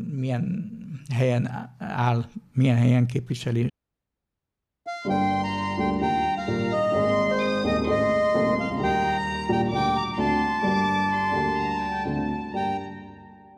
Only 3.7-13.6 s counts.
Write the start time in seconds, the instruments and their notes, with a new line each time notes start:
4.87 bandoneon F5
5.05 upright piano G1 G2 D3 G3 A#3, violin section C6
5.09 upright piano G4, bandoneon G5
5.43 bandoneon A#5
5.78 upright piano D2 D3 G3 A#3 G4, bandoneon G5
6.01 upright piano D#2 D#3 G3 A#3 F4, bandoneon G5, violin section A#5
6.37 bandoneon F5
6.48 upright piano A#1 A#2 D#3 G3 A#3 F4
6.72 bandoneon D#5
6.92 upright piano G#1 G#2 D#3 A#3 C4
6.96 upright piano G#4, violin section C6
7.31 bandoneon C5
7.42 violin section D#6
7.64 upright piano D#1 D#2 D#3 A#3 C4 G#4, bandoneon D#5
7.87 upright piano A1 A2 D#3 A3 C4 A4, bandoneon D#5, violin section C6
8.34 upright piano D#1 D#2 D#3 A3 C4 A4
8.60 upright piano C2, bandoneon F5
8.70 upright piano C#2
8.75 upright piano D2
8.79 upright piano D#2 D#3 G3 A#3 G4, bandoneon G5, violin section A#5
9.16 bandoneon A#5
9.49 upright piano A#1 A#2 D#3 G3 A#3 G4, bandoneon G5
9.70 upright piano D2 D3 G3 A#3 G4, violin section D6
9.75 bandoneon G5
9.96 bandoneon A#5
10.12 bandoneon A#5
10.17 upright piano D2 D3 A3 C4 F#4, bandoneon A5, violin section C6
10.62 upright piano G1 G2 D3 G3 A#3, violin section D6
10.66 upright piano G4
11.11 violin section C6
11.32 upright piano D2 D3 G3 A#3 G4
11.58 violin section A#5
11.81 violin section G5
12.05 upright piano D2 D3 A3 C4 F#4, violin section A5
12.53 upright piano G2 A#3 D4 G4, bandoneon G5, violin section A#5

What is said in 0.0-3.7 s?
milyen helyen áll, milyen helyen képviseli